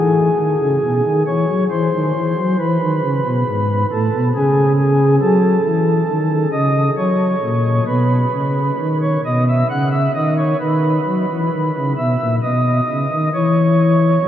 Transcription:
0.00 0.30 E3 medium
0.00 1.23 G#4 medium
0.37 0.56 D#3 medium
0.60 0.79 C#3 medium
0.83 1.01 B2 medium
1.05 1.23 D#3 medium
1.27 1.46 E3 medium
1.27 1.64 C#5 medium
1.48 1.67 F#3 medium
1.70 1.90 E3 medium
1.70 2.57 C5 medium
1.93 2.12 D#3 medium
2.14 2.34 E3 medium
2.37 2.56 F#3 medium
2.59 2.78 E3 medium
2.59 3.86 B4 loud
2.81 3.00 D#3 medium
3.02 3.21 C#3 medium
3.25 3.44 B2 medium
3.47 3.84 G#2 medium
3.92 4.10 A2 medium
3.92 4.28 A4 loud
4.14 4.32 B2 medium
4.35 5.19 C#3 medium
4.35 4.72 G#4 medium
4.79 5.15 G#4 loud
5.21 5.58 F#3 medium
5.21 6.48 A4 loud
5.65 6.02 E3 medium
6.09 6.46 D#3 medium
6.52 6.90 C#3 medium
6.52 6.90 D#5 loud
6.97 7.35 F#3 medium
6.97 7.84 C#5 medium
7.43 7.80 A#2 medium
7.87 8.25 B2 medium
7.87 8.98 B4 medium
8.32 8.71 C#3 medium
8.78 9.17 D#3 medium
9.02 9.21 C#5 medium
9.25 9.63 B2 medium
9.25 9.44 D#5 medium
9.49 9.67 E5 medium
9.70 10.09 C#3 medium
9.70 9.89 F#5 medium
9.91 10.11 E5 medium
10.15 10.53 D#3 medium
10.15 10.34 D#5 medium
10.38 10.57 C#5 medium
10.60 10.99 D#3 medium
10.60 11.93 B4 medium
11.06 11.25 F#3 medium
11.31 11.49 E3 medium
11.52 11.71 D#3 medium
11.75 11.94 C#3 medium
11.97 12.16 B2 medium
11.97 12.35 E5 medium
12.21 12.39 A#2 medium
12.43 12.81 B2 medium
12.43 13.29 D#5 medium
12.89 13.07 C#3 medium
13.11 13.29 D#3 medium
13.34 14.18 E3 medium
13.34 14.28 C#5 loud
14.22 14.28 F#3 medium

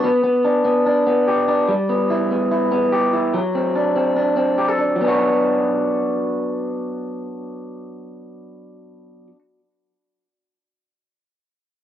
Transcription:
0.04 0.23 B3 medium
0.24 0.64 B3 medium
0.45 0.85 D4 medium
0.65 1.06 B3 medium
0.86 1.47 D4 medium
1.07 1.73 B3 medium
1.27 1.73 G4 medium
1.48 1.73 D4 medium
1.69 3.34 G3 medium
1.89 2.30 B3 medium
2.10 2.50 E4 medium
2.31 2.71 B3 medium
2.52 3.12 E4 medium
2.72 3.38 B3 medium
2.93 3.38 G4 medium
3.13 3.38 E4 medium
3.34 4.96 F#3 medium
3.55 3.95 C4 medium
3.76 4.16 D4 medium
3.96 4.36 C4 medium
4.16 4.78 D4 medium
4.37 5.01 C4 medium
4.58 4.69 G4 medium
4.69 5.04 A4 soft
4.79 5.04 D4 medium
4.96 9.27 F#3 medium
5.01 9.32 B3 medium
5.01 9.35 D4 medium
5.08 9.39 F#4 medium

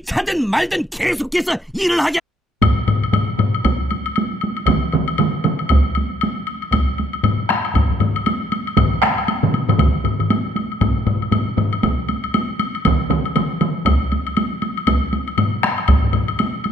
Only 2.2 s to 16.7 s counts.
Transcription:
2.62 taiko medium
2.62 taiko low-mid medium
2.62 taiko high medium
2.62 high woodblock medium
2.77 taiko high soft
2.88 taiko low-mid medium
2.88 taiko high soft
2.88 high woodblock soft
3.03 taiko high soft
3.03 high woodblock soft
3.13 taiko low-mid medium
3.13 taiko high medium
3.13 high woodblock soft
3.39 taiko low-mid medium
3.39 taiko high soft
3.39 high woodblock soft
3.54 taiko high soft
3.54 high woodblock soft
3.65 taiko loud
3.65 taiko high medium
3.65 high woodblock soft
3.81 taiko high soft
3.91 taiko high soft
3.91 high woodblock soft
4.06 taiko high soft
4.06 high woodblock soft
4.16 taiko high medium
4.16 high woodblock soft
4.33 taiko high soft
4.41 taiko high soft
4.41 high woodblock soft
4.57 taiko high soft
4.57 high woodblock soft
4.67 taiko medium
4.67 taiko mid medium
4.67 taiko high medium
4.67 high woodblock medium
4.85 taiko high soft
4.92 taiko mid medium
4.92 taiko high soft
4.92 high woodblock soft
5.08 taiko high soft
5.08 high woodblock soft
5.18 taiko mid medium
5.18 taiko high medium
5.18 high woodblock soft
5.44 taiko mid medium
5.44 taiko high medium
5.44 high woodblock soft
5.59 taiko high soft
5.59 high woodblock soft
5.69 taiko medium
5.69 taiko high medium
5.69 high woodblock soft
5.86 taiko high soft
5.95 taiko high soft
5.95 high woodblock soft
6.13 taiko high soft
6.21 taiko high medium
6.21 high woodblock soft
6.38 taiko high soft
6.47 high woodblock soft
6.62 taiko high soft
6.62 high woodblock soft
6.72 taiko medium
6.72 taiko high medium
6.72 high woodblock soft
6.89 taiko high soft
6.98 taiko high soft
6.98 high woodblock soft
7.13 taiko high soft
7.13 high woodblock soft
7.24 taiko low-mid medium
7.24 taiko high medium
7.24 high woodblock soft
7.49 taiko rim medium
7.49 taiko high soft
7.49 high woodblock soft
7.65 taiko high soft
7.65 high woodblock soft
7.75 taiko medium
7.75 taiko low-mid medium
7.75 taiko high medium
7.75 high woodblock soft
7.90 taiko low-mid medium
7.90 taiko high soft
8.00 taiko low-mid medium
8.00 taiko high soft
8.00 high woodblock soft
8.16 taiko high soft
8.16 high woodblock soft
8.26 taiko high medium
8.26 high woodblock soft
8.42 taiko high soft
8.52 taiko high soft
8.52 high woodblock soft
8.67 taiko high soft
8.67 high woodblock soft
8.77 taiko medium
8.77 taiko low-mid medium
8.77 taiko mid medium
8.77 taiko high medium
8.77 high woodblock medium
8.93 taiko high soft
9.02 taiko rim medium
9.02 taiko high soft
9.02 high woodblock soft
9.18 taiko high soft
9.18 high woodblock soft
9.28 taiko high medium
9.28 high woodblock soft
9.43 taiko low-mid medium
9.43 taiko mid medium
9.43 taiko high soft
9.54 taiko high soft
9.54 high woodblock soft
9.69 taiko low-mid medium
9.69 taiko mid medium
9.69 taiko high soft
9.69 high woodblock soft
9.78 taiko medium
9.78 taiko low-mid medium
9.78 taiko mid medium
9.78 taiko high medium
9.78 high woodblock soft
9.95 taiko high soft
10.04 taiko low-mid medium
10.04 taiko mid medium
10.04 high woodblock soft
10.19 taiko low-mid medium
10.19 taiko mid medium
10.19 high woodblock soft
10.30 taiko high medium
10.30 high woodblock soft
10.45 taiko high soft
10.56 taiko high medium
10.56 high woodblock soft
10.71 taiko high soft
10.71 high woodblock soft
10.81 taiko medium
10.81 taiko low-mid medium
10.81 taiko high medium
10.81 high woodblock soft
10.97 taiko high soft
11.07 taiko low-mid medium
11.07 taiko high medium
11.07 high woodblock soft
11.22 taiko high soft
11.22 high woodblock soft
11.32 taiko low-mid medium
11.32 taiko high medium
11.32 high woodblock soft
11.57 taiko low-mid medium
11.57 taiko high medium
11.57 high woodblock soft
11.73 taiko high soft
11.73 high woodblock soft
11.83 taiko medium
11.83 taiko high medium
11.83 high woodblock soft
11.98 taiko high soft
12.09 taiko high soft
12.09 high woodblock soft
12.24 taiko high soft
12.24 high woodblock soft
12.34 taiko high medium
12.34 high woodblock soft
12.49 taiko high soft
12.59 taiko high medium
12.59 high woodblock soft
12.74 taiko high soft
12.74 high woodblock soft
12.85 taiko medium
12.85 taiko mid medium
12.85 taiko high medium
12.85 high woodblock medium
13.00 taiko high soft
13.10 taiko mid medium
13.10 taiko high soft
13.10 high woodblock soft
13.25 taiko high soft
13.25 high woodblock soft
13.36 taiko mid medium
13.36 taiko high medium
13.36 high woodblock soft
13.61 taiko mid medium
13.61 taiko high medium
13.61 high woodblock soft
13.76 taiko high soft
13.86 taiko loud
13.86 taiko high medium
13.86 high woodblock soft
14.02 taiko high soft
14.12 taiko high soft
14.12 high woodblock soft
14.27 taiko high soft
14.27 high woodblock soft
14.37 taiko high medium
14.37 high woodblock soft
14.53 taiko high soft
14.62 taiko high soft
14.62 high woodblock soft
14.77 taiko high soft
14.77 high woodblock soft
14.87 taiko medium
14.87 taiko high medium
14.87 high woodblock soft
15.02 taiko high soft
15.13 taiko high medium
15.13 high woodblock soft
15.28 taiko high soft
15.28 high woodblock soft
15.38 taiko low-mid medium
15.38 taiko high medium
15.38 high woodblock soft
15.63 taiko rim medium
15.63 taiko high soft
15.63 high woodblock soft
15.78 taiko high soft
15.78 high woodblock soft
15.88 taiko medium
15.88 taiko low-mid medium
15.88 taiko high medium
15.88 high woodblock soft
16.04 taiko low-mid medium
16.04 taiko high soft
16.13 taiko low-mid medium
16.13 taiko high soft
16.13 high woodblock soft
16.28 taiko high soft
16.28 high woodblock soft
16.39 taiko high medium
16.39 high woodblock soft
16.55 taiko high soft
16.64 taiko high soft
16.64 high woodblock soft

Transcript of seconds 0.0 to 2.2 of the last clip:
차든 말든 계속해서 일을 하게